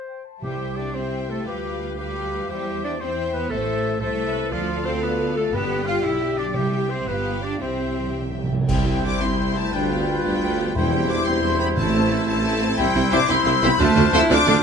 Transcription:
Already playing: C5
0.07 G5
0.24 A5
0.42 C2 C3 G3 E4 G4 C5 E5 G5
0.76 D4 D5
0.93 C4 E4 G4 C5 E5 G5
1.30 A3 A4
1.45 D2 G3 F4 G4 B4 F5 G5
1.97 G3 F4 G4 B4 F5 G5
2.50 E2 G3 E4 G4 C5 E5 G5
2.83 D4 D5
3.00 C4 E4 C5 E5 G5
3.34 B3 B4
3.50 A1 A3 E4 A4 C5 E5
4.00 C2 A3 E4 A4 C5 E5
4.27 B4
4.51 D2 F3 F4 A4 D5 F5
4.85 C4 C5
5.01 B3 B4
5.37 A3 A4
5.53 G1 G2 B3 G4 B4 D5 G5
5.86 F4 F5
6.04 B1 E4 E5
6.38 D4 D5
6.54 C2 C3 G3 E4 G4 E5 G5
6.90 C4 C5
7.08 G1 B3 F4 G4 B4 F5 G5
7.42 D4 D5
7.60 C2 C3 C4 E4 G4 C5 E5 G5
7.69 C3
7.76 C3
7.91 C3
7.99 C3
8.07 C3
8.15 C3
8.22 C3
8.30 C3
8.37 C3
8.44 C3
8.52 C3
8.59 C3
8.68 C2 G3 E4 C5 G5 G6, concert bass drum, crash
8.86 C4 G4 E5
9.04 G3 D4 E4 C5 G5 D6
9.21 C2 C4 G4 E5 C6
9.38 G3 E4 C5 G5
9.55 A3 C4 G4 E5 A5
9.72 D2 G3 D4 F4 B4 G5
9.90 B3 D4 G4 F5
10.07 D4 F4 B4 G5
10.24 D2 G3 B3 D4 G4 F5 G5
10.39 D4 F4 B4 G5
10.59 B3 D4 G4 F5
10.74 E1 E2 G3 E4 C5 E5 G5 G6
10.91 C4 G4 G5
11.08 G3 D4 E4 C5 E5 D6
11.24 E1 E2 C4 G4 G5 C6
11.42 G3 E4 C5 E5
11.58 B3 C4 G4 G5 B5
11.76 A1 A2 A3 C4 E4 A4 E5 A5 E6
11.93 C4 E4 A4 C5
12.10 A3 E4 A4 E5
12.26 A1 A3 C4 E4 A4 C5 A5
12.42 A3 E4 A4 E5
12.61 C4 E4 A4 C5
12.77 C2 G3 C4 E4 C5 E5 G5 E6
12.95 C2 C4 E4 E5
13.11 C2 C4 D4 E4 C5 E5 D6
13.28 C2 C4 E4 C5 E5 C6 E6
13.45 C2 C4 E4 E5
13.62 C2 B3 C4 E4 C5 E5 B5
13.78 D2 A3 C4 D4 F4 A4 C5 D5 A5 F6
13.96 D2 C4 F4 A4 D5
14.12 D2 A3 C4 E4 F4 A4 C5 D5 E6
14.29 D2 C4 D4 F4 A4 C5 D5 D6 F6
14.47 D2 C4 F4 A4 D5

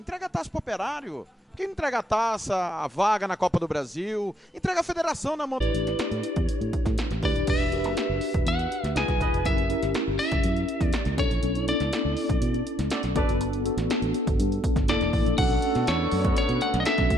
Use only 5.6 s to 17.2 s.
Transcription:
Already playing: D4 E4 G4 B4 D5
5.62 closed hi-hat
5.74 A1, closed hi-hat
5.87 snare, closed hi-hat
5.99 muted fingered electric bass stroke, snare, closed hi-hat
6.11 A2, closed hi-hat
6.23 closed hi-hat
6.36 E2, kick, closed hi-hat
6.44 C#5
6.49 closed hi-hat
6.61 A2, closed hi-hat
6.73 kick, closed hi-hat
6.86 A2, kick, snare, closed hi-hat
6.98 snare, closed hi-hat
7.11 A1, snare, closed hi-hat
7.23 D2 D4 E4 G4 B4 D5, kick, open hi-hat
7.36 D#1, closed hi-hat
7.47 E1 D4 F#4 G4 B4 E5, kick, closed hi-hat, crash
7.60 closed hi-hat
7.72 D4 F#4 G4 A#4, closed hi-hat
7.79 B4
7.84 F#1, snare, closed hi-hat
7.97 snare, closed hi-hat
8.09 F#1
8.21 open hi-hat
8.34 E1, kick, closed hi-hat
8.46 E2 F#5, closed hi-hat
8.59 closed hi-hat
8.72 closed hi-hat
8.83 D2, snare, closed hi-hat
8.95 C#2 D#4 F4 G#4 B4 D#5 G#5, snare, closed hi-hat
9.08 B1, kick, snare, closed hi-hat
9.20 E1 G#4 B4 D#5, kick, closed hi-hat
9.33 F1, closed hi-hat
9.45 F#1 C#4 E4 G4 A#4 E5, kick, closed hi-hat
9.58 closed hi-hat
9.69 C#4 E4 G4 A#4, closed hi-hat
9.83 G1, snare, closed hi-hat
9.94 snare, closed hi-hat
10.08 G1
10.19 E5, open hi-hat
10.32 F#1, kick, closed hi-hat
10.44 F#2, closed hi-hat
10.57 closed hi-hat
10.69 closed hi-hat
10.81 E2, kick, snare, closed hi-hat
10.86 D5
10.93 snare, closed hi-hat
11.05 C#2, snare, closed hi-hat
11.17 B1 C#4 D4 E4 A4 C#5, kick, closed hi-hat
11.31 A#1, closed hi-hat
11.43 B1, closed hi-hat
11.55 closed hi-hat
11.67 B3 D4 E4 A4 D5, closed hi-hat
11.80 C#2, snare, closed hi-hat
11.93 snare, closed hi-hat
12.05 C#2
12.17 open hi-hat
12.29 B1, kick, closed hi-hat
12.42 B2, closed hi-hat
12.54 closed hi-hat
12.67 closed hi-hat
12.79 C#2, snare, closed hi-hat
12.90 F#4 A4 D5, snare, closed hi-hat
13.03 B1, snare, closed hi-hat
13.15 G1 B3 D4 F#4 A4 B4 D5, kick, closed hi-hat
13.28 F#1, closed hi-hat
13.40 G1, closed hi-hat
13.53 closed hi-hat
13.65 B3 D4 F#4 A4, closed hi-hat
13.77 A1, snare, closed hi-hat
13.90 snare, closed hi-hat
14.02 A1, closed hi-hat
14.14 closed hi-hat
14.27 G1, kick, closed hi-hat
14.39 G2, closed hi-hat
14.52 closed hi-hat
14.64 kick, closed hi-hat
14.76 G1, kick, snare, closed hi-hat
14.88 F#1 A#3 D4 E4 A4 D5, snare, closed hi-hat
15.01 E1, snare, closed hi-hat
15.13 A1, kick, open hi-hat
15.26 A#1, closed hi-hat
15.37 B1 D3 A3 B3 C#4 D4 F#4 A4 F#5, kick, closed hi-hat, crash
15.50 closed hi-hat
15.62 closed hi-hat
15.75 B2, snare, closed hi-hat
15.87 E2 C#5, snare, closed hi-hat
16.11 F#2, open hi-hat
16.25 kick, closed hi-hat
16.37 C#5, closed hi-hat
16.49 B2, closed hi-hat
16.61 F#5, closed hi-hat
16.74 B1, snare, closed hi-hat
16.80 D#5
16.85 C#4 D4 F#4 A4 E5, snare, closed hi-hat
16.98 B1, kick, snare, closed hi-hat
17.10 D2, kick, closed hi-hat

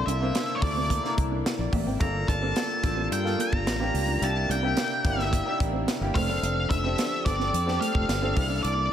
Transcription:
Already playing: C3 A#3 D4 E4 A4 A5
0.06 C2 D4 E5, closed hi-hat
0.21 A#3 C4 D4 E4 C5
0.35 D4, snare, closed hi-hat
0.55 C#5
0.62 D2 A#3 D4 E4 A4 D5, muted clean electric guitar stroke, kick, open hi-hat
0.77 C4
0.90 A#3, kick, closed hi-hat
1.04 A#3 D4 E4 A#4, muted clean electric guitar stroke, snare
1.18 C2, kick, closed hi-hat
1.32 D4
1.46 muted clean electric guitar stroke, snare, closed hi-hat
1.59 A#1 D5
1.73 A1 A#3 E5, kick, open hi-hat
1.86 G#1 C4 G5
1.99 G1 G3 A#3 D4 F4 G4 A4 A#5, kick, closed hi-hat
2.15 muted clean electric guitar stroke
2.28 G1 D4 A5, kick, closed hi-hat
2.42 A#3 C4 D4 F4 A4
2.56 D4, snare, closed hi-hat
2.83 A1 A#3 D4 F4 A4, muted clean electric guitar stroke, kick, snare, closed hi-hat
2.97 C4
3.11 G2 G5, muted clean electric guitar stroke, closed hi-hat
3.24 A#3 D4 F4 A4, snare
3.39 A#3 A#5, closed hi-hat
3.52 G1 A#3, kick
3.66 A1, snare, closed hi-hat
3.79 A#3 C4 D4 F4 G4
3.94 C#2, muted clean electric guitar stroke, open hi-hat
4.08 D4
4.21 C2 C3 A#3 D4 E4 G4 A5, closed hi-hat
4.36 muted clean electric guitar stroke
4.49 C2 D4 G5, closed hi-hat
4.62 A#3 C4 D4 E4 G4
4.77 D4, snare, closed hi-hat
5.04 G1 A#3 D4 E4 G4 E5, muted clean electric guitar stroke, kick, closed hi-hat
5.18 C4, snare
5.31 A#3, kick, closed hi-hat
5.45 A#3 D4 D#4 G4, muted clean electric guitar stroke
5.52 E4
5.60 A1, kick, closed hi-hat
5.73 C4
5.87 muted clean electric guitar stroke, snare, closed hi-hat
6.01 G1 A#3 D4 E4 G4
6.14 F1 F3 A3 C4 D4 G4 A4 F5, kick, open hi-hat
6.28 F#1 C4
6.43 F1, closed hi-hat
6.56 muted clean electric guitar stroke
6.69 F1 D4 E5, kick, closed hi-hat
6.84 C4 D4 G4 A4
6.97 D4, snare, closed hi-hat
7.25 G1 C4 D4 G4 A4 D5, muted clean electric guitar stroke, kick, snare, closed hi-hat
7.39 C4, snare
7.53 F2, muted clean electric guitar stroke, closed hi-hat
7.66 C4 D4 G4 A4, snare
7.80 A3 F5, closed hi-hat
7.94 F1 A3, kick
8.08 G1, snare, closed hi-hat
8.22 C4 D4 G4 A4
8.36 C2 C3 A#3 D4 E4 G4, muted clean electric guitar stroke, kick, open hi-hat
8.43 A4
8.50 D4
8.63 C2 D5, closed hi-hat
8.78 muted clean electric guitar stroke

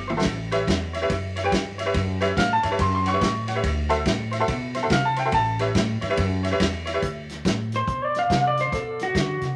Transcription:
Already playing: G1 D6
0.08 C5 E5, high tom
0.17 F#4 A4 C5 E5
0.21 A1, kick, snare, ride
0.26 snare
0.51 G4 B4 C#5 E5, snare, ride
0.67 E2, kick, snare, ride
0.93 C#5 E5, snare, ride
1.02 G4 B4 C#5 E5
1.10 F#2, kick, snare, ride
1.36 C#5 E5, snare, ride
1.44 G4 B4 C#5 G5
1.52 G2, kick, snare, ride
1.78 C#5 E5, snare, ride
1.85 G4 B4 C#5 E5
1.94 F#2, kick, snare, ride
2.21 G4 B4 C#5 E5, snare, ride
2.37 A2 F5, kick, snare, ride
2.53 A5
2.63 G2 C#5 E5, snare, ride
2.71 G4 B4 C#5 E5
2.79 F#2 C6, kick, snare, ride
2.95 C6
3.06 C#5 F#5 C#6, snare, ride
3.13 G4 B4 C#5 E5
3.21 A2, kick, snare, ride
3.47 C#5 F#5, snare, ride
3.55 G4 B4 C#5 E5
3.64 D2, kick, snare, ride
3.89 F#4 A4 C5 E5, snare, ride
4.05 A2, kick, snare, ride
4.31 C5 E5, snare, ride
4.39 F#4 A4 C5 E5
4.48 B2, kick, snare, ride
4.75 C5 E5, snare, ride
4.82 F#4 A4 C5 E5
4.90 C3 F5, kick, snare, ride
5.05 A5
5.16 C5 E5 G5, snare, ride
5.25 F#4 A4 C5 E5
5.32 A1 A5, kick, snare, ride
5.59 G4 B4 C#5 E5, snare, ride
5.75 A2, kick, snare, ride
6.01 G2 C#5 E5, snare, ride
6.09 G4 B4 C#5 E5
6.17 F#2, kick, snare, ride
6.43 C#5 E5, snare, ride
6.51 G4 B4 C#5 E5
6.60 E2, kick, snare, ride
6.86 C#5 E5, snare, ride
6.94 G4 B4 C#5 E5
7.02 D2, kick, closed hi-hat
7.29 snare, closed hi-hat
7.45 A2, kick, snare, closed hi-hat
7.72 C5, snare, closed hi-hat
7.88 B2, kick, closed hi-hat
8.05 D5
8.15 snare, closed hi-hat
8.19 F5
8.30 C3, kick, snare, closed hi-hat
8.47 D5
8.57 C5, snare, closed hi-hat
8.72 B2 A4, kick, snare, closed hi-hat
8.99 F#4, snare, closed hi-hat
9.15 D3, kick, snare, closed hi-hat
9.41 C3, snare, closed hi-hat

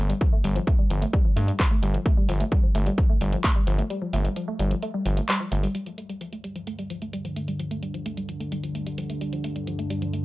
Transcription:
0.00 G1
0.09 G3, closed hi-hat
0.21 F3, kick, closed hi-hat
0.33 A3
0.44 G1 G3, open hi-hat
0.56 F3, closed hi-hat
0.67 A3, kick, closed hi-hat
0.79 G3
0.90 G1 F3, open hi-hat
1.02 A3, closed hi-hat
1.13 G3, kick, closed hi-hat
1.25 F3
1.36 G2 A3, open hi-hat
1.48 G3, closed hi-hat
1.59 F3, kick, clap, closed hi-hat
1.71 A3
1.83 G1 G3, open hi-hat
1.94 F3, closed hi-hat
2.06 A3, kick, closed hi-hat
2.17 G3
2.29 G1 F3, open hi-hat
2.40 A3, closed hi-hat
2.52 G3, kick, closed hi-hat
2.63 F3
2.75 G1 A3, open hi-hat
2.86 G3, closed hi-hat
2.98 F3, kick, closed hi-hat
3.10 A3
3.21 G1 G3, open hi-hat
3.33 F3, closed hi-hat
3.44 A3, kick, clap, closed hi-hat
3.56 G3
3.67 G1 F3, open hi-hat
3.79 A3, closed hi-hat
3.90 G3, closed hi-hat
4.02 F3
4.13 G1 A3, open hi-hat
4.25 G3, closed hi-hat
4.36 F3, closed hi-hat
4.48 A3
4.59 G1 G3, open hi-hat
4.71 F3, closed hi-hat
4.83 A3, closed hi-hat
4.94 G3
5.06 G1 F3, open hi-hat
5.17 A3, closed hi-hat
5.29 G3, clap, closed hi-hat
5.40 F3
5.52 G1 A3, open hi-hat
5.63 G3, open hi-hat
5.75 G2 D3 G3, closed hi-hat
5.86 F3, closed hi-hat
5.98 A3, closed hi-hat
6.09 G3, closed hi-hat
6.21 F3, closed hi-hat
6.33 A3, closed hi-hat
6.44 G3, closed hi-hat
6.56 F3, closed hi-hat
6.67 A3, closed hi-hat
6.79 G3, closed hi-hat
6.90 F3, closed hi-hat
7.02 A3, closed hi-hat
7.13 G3, closed hi-hat
7.25 F3, closed hi-hat
7.36 A3, closed hi-hat
7.48 G3, closed hi-hat
7.59 F3, closed hi-hat
7.71 A3, closed hi-hat
7.83 G3, closed hi-hat
7.94 F3, closed hi-hat
8.06 A3, closed hi-hat
8.17 G3, closed hi-hat
8.29 F3, closed hi-hat
8.40 A3, closed hi-hat
8.52 G3, closed hi-hat
8.63 F3, closed hi-hat
8.75 A3, closed hi-hat
8.87 G3, closed hi-hat
8.98 F3, closed hi-hat
9.10 A3, closed hi-hat
9.21 G3, closed hi-hat
9.33 F3, closed hi-hat
9.44 A3, closed hi-hat
9.56 G3, closed hi-hat
9.67 F3, closed hi-hat
9.79 A3, closed hi-hat
9.90 G3, closed hi-hat
10.02 F3, closed hi-hat
10.13 A3, closed hi-hat

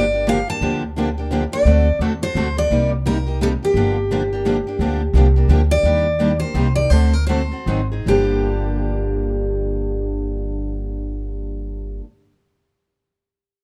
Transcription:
Already playing: G1 D5
0.14 A#3 D4 G4
0.27 D3 F3 A#3 D4 G4 F5
0.48 A#3 D4 G4 A5
0.61 D2 D3 F3 A#3 D4 G4
0.98 D3 F3 A#3 D4 G4
1.18 A#3 D4 G4
1.32 D3 F3 A#3 D4 G4
1.52 A#3 D4 G4 D5
1.65 D2 D3 A3 C4 F#4 A4
1.99 D#2 D3 A3 C4 F#4 A4
2.22 C4 F#4 A4 C5
2.35 D2 D3 A3 C4 F#4 A4
2.57 C4 F#4 A4 D5
2.70 C2 C3 G3 A#3 D#4 G4
3.06 C3 G3 A#3 D#4 G4 A#4
3.27 A#3 D#4 G4
3.41 C3 G3 A#3 D#4 G4 A4
3.63 A#3 D#4 G4
3.74 G1 D3 F3 A#3 D4 G4
4.12 D3 F3 A#3 D4 G4
4.33 A#3 D4 G4
4.46 D3 F3 A#3 D4 G4
4.67 A#3 D4 G4
4.79 D2 D3 F3 A#3 D4 G4
5.13 C2 D3 F3 A#3 D4
5.18 G4
5.36 A#3 D4 G4
5.48 D2 D3 F3 A#3 D4 G4
5.71 A#3 D4 G4 D5
5.83 D#2 D#3 G3 A#3 D4 G4
6.19 D#3 G3 A#3 D4 G4
6.40 A#3 D4 G4 C5
6.54 C2 C3 G3 A#3 D#4 G4
6.75 A#3 D#4 G4 D5
6.90 D2 D3 A3 C4 F#4 A4 C5
7.13 A#4
7.27 D3 A3 C4 F#4 A4 C5
7.51 C4 F#4 A4
7.66 G#1 D#3 F#3 C4 D#4 G#4
7.92 C4 D#4 G#4
8.06 G1 G2 D3 F3 A#3 D4 G4

